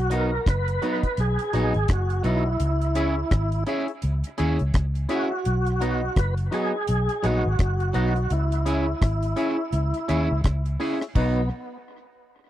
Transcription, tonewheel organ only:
0.00 0.15 F#4 loud
0.13 0.48 A#4 medium
0.50 1.21 B4 loud
1.20 1.92 G#4 medium
1.91 2.23 F#4 medium
2.26 3.64 E4 medium
5.11 6.21 F#4 medium
6.19 6.35 B4 loud
6.54 7.27 G#4 loud
7.26 7.60 F#4 medium
7.61 8.33 F#4 medium
8.32 10.41 E4 medium
11.17 11.50 B3 medium

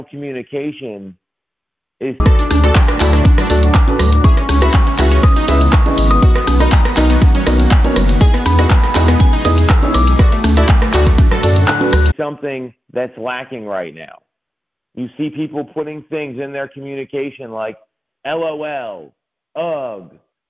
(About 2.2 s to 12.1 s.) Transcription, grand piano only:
2.26 2.35 F#4 medium
2.26 2.35 A4 medium
2.26 2.35 D5 medium
2.64 2.72 F#4 medium
2.64 2.72 A4 medium
2.64 2.72 D5 medium
3.00 3.15 F#4 medium
3.00 3.15 A4 medium
3.00 3.15 D5 medium
3.50 3.59 F#4 medium
3.50 3.59 A4 medium
3.50 3.59 D5 loud
3.88 4.01 F#4 medium
3.88 4.01 A4 medium
3.88 4.01 B4 medium
4.24 4.33 C#4 medium
4.24 4.33 E4 medium
4.24 4.33 G#4 medium
4.24 4.33 B4 medium
4.24 4.33 E5 medium
4.62 4.70 C#4 medium
4.62 4.70 E4 medium
4.62 4.70 G#4 medium
4.62 4.70 B4 medium
4.62 4.70 E5 medium
4.99 5.13 C#4 medium
4.99 5.13 E4 medium
4.99 5.13 G#4 medium
4.99 5.13 B4 medium
4.99 5.13 E5 medium
5.48 5.57 C#4 medium
5.48 5.57 E4 medium
5.48 5.57 G#4 medium
5.48 5.57 B4 medium
5.48 5.57 E5 loud
5.86 6.00 C#4 medium
5.86 6.00 E4 medium
5.86 6.00 G#4 medium
5.86 6.00 B4 medium
5.86 6.00 D#5 medium
6.23 6.32 B3 medium
6.23 6.32 D#4 medium
6.23 6.32 F#4 medium
6.23 6.32 A#4 medium
6.23 6.32 D#5 medium
6.60 6.69 B3 medium
6.60 6.69 D#4 medium
6.60 6.69 F#4 medium
6.60 6.69 A#4 medium
6.60 6.69 D#5 loud
6.97 7.12 B3 medium
6.97 7.12 D#4 medium
6.97 7.12 F#4 medium
6.97 7.12 A#4 medium
6.97 7.12 D#5 medium
7.46 7.56 B3 medium
7.46 7.56 D#4 medium
7.46 7.56 F#4 medium
7.46 7.56 A#4 medium
7.46 7.56 D#5 loud
7.84 7.98 B3 medium
7.84 7.98 D#4 medium
7.84 7.98 F#4 medium
7.84 7.98 A#4 medium
7.84 7.98 C#5 medium
8.21 8.30 B3 medium
8.21 8.30 D#4 medium
8.21 8.30 E4 medium
8.21 8.30 G#4 medium
8.21 8.30 D#5 medium
8.59 8.67 B3 medium
8.59 8.67 D#4 medium
8.59 8.67 E4 medium
8.59 8.67 G#4 medium
8.59 8.67 D#5 medium
8.95 9.10 B3 medium
8.95 9.10 D#4 medium
8.95 9.10 E4 medium
8.95 9.10 G#4 medium
8.95 9.10 D#5 medium
9.45 9.54 B3 medium
9.45 9.54 D#4 medium
9.45 9.54 E4 medium
9.45 9.54 G#4 medium
9.45 9.54 D#5 loud
9.83 9.96 B3 medium
9.83 9.96 D#4 medium
9.83 9.96 E4 medium
9.83 9.96 G#4 medium
9.83 9.96 C#5 medium
10.19 10.28 F#4 medium
10.19 10.28 A4 medium
10.19 10.28 D5 medium
10.57 10.65 F#4 medium
10.57 10.65 A4 medium
10.57 10.65 D5 loud
10.94 11.08 F#4 medium
10.94 11.08 A4 medium
10.94 11.08 D5 medium
11.43 11.52 F#4 medium
11.43 11.52 A4 medium
11.43 11.52 D5 loud
11.81 11.95 F#4 medium
11.81 11.95 A4 medium
11.81 11.95 B4 medium

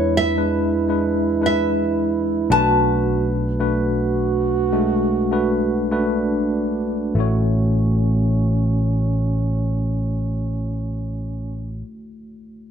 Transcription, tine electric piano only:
0.00 2.45 E2 medium
0.00 2.45 E3 medium
0.00 0.37 G#3 loud
0.00 0.38 D4 medium
0.00 0.38 E4 medium
0.00 0.38 B4 loud
0.37 0.79 G#3 medium
0.37 0.79 D4 medium
0.37 0.80 E4 medium
0.37 0.80 B4 medium
0.88 1.31 G#3 medium
0.88 1.32 D4 medium
0.88 1.32 E4 medium
0.88 1.32 B4 medium
1.41 2.27 G#3 medium
1.41 2.27 D4 medium
1.41 2.27 E4 medium
1.41 2.28 B4 medium
2.50 7.12 B1 medium
2.50 7.12 B2 medium
2.50 3.37 A3 medium
2.50 3.37 D4 medium
2.50 3.38 F#4 medium
2.50 3.38 B4 medium
3.59 4.50 A3 medium
3.59 4.50 D4 medium
3.59 4.50 F#4 medium
3.59 4.50 B4 medium
4.72 5.20 G#3 medium
4.72 5.20 A3 medium
4.72 5.19 D4 medium
4.72 5.20 F#4 medium
5.31 5.79 A3 medium
5.31 5.79 D4 medium
5.31 5.80 F#4 medium
5.31 5.80 B4 medium
5.91 6.90 A3 medium
5.91 6.90 D4 medium
5.91 6.90 F#4 medium
5.91 6.90 B4 medium
7.15 11.85 A1 medium
7.15 11.82 A3 medium
7.15 11.83 E4 medium
7.15 11.86 F#4 medium
7.20 11.87 C#5 medium

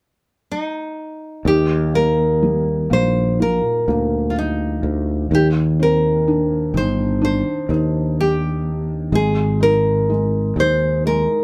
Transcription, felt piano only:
1.46 5.28 D#4 medium
1.94 2.89 A#3 soft
2.42 4.31 G3 soft
2.90 3.87 A#3 soft
3.40 5.28 A#2 soft
3.88 5.28 A#3 soft
5.32 9.10 D#3 medium
5.80 7.66 C4 soft
6.28 7.20 D4 soft
6.74 7.69 D#4 soft
7.21 9.09 D4 medium
7.70 9.10 D#4 soft
9.13 10.08 G#3 medium
9.60 10.55 D#4 soft
10.10 11.04 G#3 soft
10.57 11.43 D#4 soft
11.06 11.43 G#3 medium

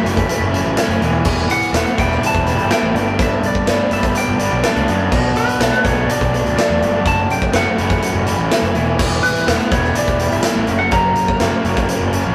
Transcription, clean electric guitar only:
0.00 0.74 E5 medium
1.51 1.99 F#5 loud
1.99 2.24 G5 loud
2.27 2.72 A5 loud
2.72 3.21 G5 medium
3.22 3.45 E5 loud
3.46 3.90 D5 loud
3.93 4.17 E5 medium
4.18 4.85 G5 medium
5.37 5.84 B4 medium
5.85 6.10 C#5 medium
6.10 6.55 D5 loud
6.58 7.07 D5 medium
7.07 7.29 A5 loud
7.31 7.53 G5 loud
7.55 8.47 F#5 medium
9.23 9.73 B4 medium
9.72 9.94 C#5 medium
9.98 10.30 D5 loud
10.33 10.82 E5 medium
10.79 10.91 F#5 medium
10.93 12.33 A#5 medium

